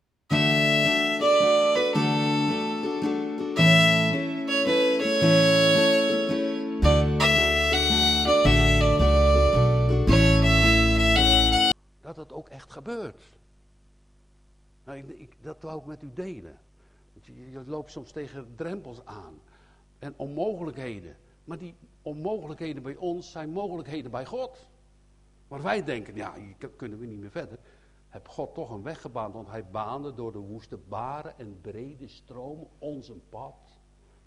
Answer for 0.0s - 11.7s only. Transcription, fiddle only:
0.31 1.16 E5 medium
1.21 1.77 D5 medium
1.76 1.94 B4 medium
1.95 2.99 A4 medium
3.56 4.07 E5 medium
4.48 4.66 C#5 medium
4.67 4.99 B4 medium
5.01 6.60 C#5 loud
6.85 7.00 D5 medium
7.20 7.75 E5 medium
7.73 8.26 F#5 medium
8.27 8.47 D5 medium
8.46 8.82 E5 medium
8.81 8.98 D5 medium
8.99 9.85 D5 medium
10.09 10.41 C#5 medium
10.43 10.94 E5 medium
10.97 11.18 E5 medium
11.16 11.51 F#5 medium
11.52 11.72 F#5 loud

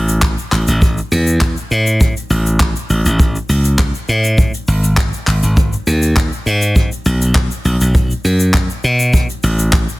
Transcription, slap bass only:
0.00 0.35 A1 loud
0.52 0.63 A1 medium
0.68 0.99 A1 medium
1.12 1.54 E2 loud
1.71 2.14 A2 medium
2.30 2.73 A1 loud
2.90 3.01 A1 medium
3.05 3.37 A1 medium
3.49 3.92 C#2 loud
4.09 4.51 A2 medium
4.68 5.11 G#1 loud
5.27 5.39 G#1 medium
5.43 5.74 G#1 medium
5.87 6.30 D#2 loud
6.46 6.89 G#2 medium
7.06 7.48 B1 loud
7.65 7.76 B1 loud
7.81 8.12 B1 medium
8.24 8.67 F#2 loud
8.84 9.27 B2 loud
9.43 9.86 A1 loud

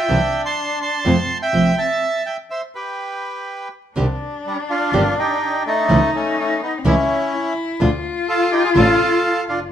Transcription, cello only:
0.00 0.10 F4 medium
0.09 1.07 D4 medium
1.05 1.53 C4 medium
1.54 1.99 C4 medium
3.96 5.90 D4 medium
5.89 6.80 D#4 loud
6.78 6.86 C4 medium
6.85 7.35 C#4 medium
7.33 7.82 E4 loud
7.81 9.71 F4 loud

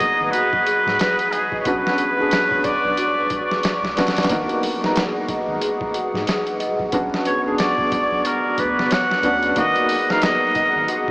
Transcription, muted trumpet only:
0.00 0.33 D#5 loud
0.31 1.33 B4 loud
1.32 1.60 G#4 medium
1.61 1.68 C#5 medium
1.66 2.66 B4 loud
2.65 3.97 D5 loud
7.27 7.42 C#5 medium
7.59 8.28 D5 loud
8.26 8.61 A#4 medium
8.59 8.94 B4 loud
8.93 9.58 F#5 loud
9.58 10.12 D#5 loud
10.10 10.25 F5 loud
10.23 10.89 D#5 loud
10.91 11.11 D#5 medium

